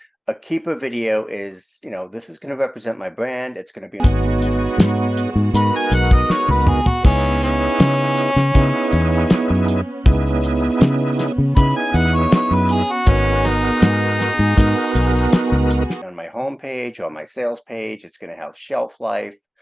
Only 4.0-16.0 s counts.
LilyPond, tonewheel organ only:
\new Staff \with { instrumentName = "Tonewheel organ" } { \time 4/4 \key gis \minor \tempo 4 = 80 <b dis' fis' cis''>4. r8 <b dis' fis' ais'>4. r8 | <b dis' e' gis'>4. r8 <b dis' e' gis'>4. r8 | <b dis' e' gis'>4. r8 <b dis' e' gis'>4. r8 | <b dis' fis' ais'>4. r8 <b dis' fis' ais'>4. r8 | }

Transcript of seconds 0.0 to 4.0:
a keeper video is, you know, this is gonna represent my brand, it's gonna be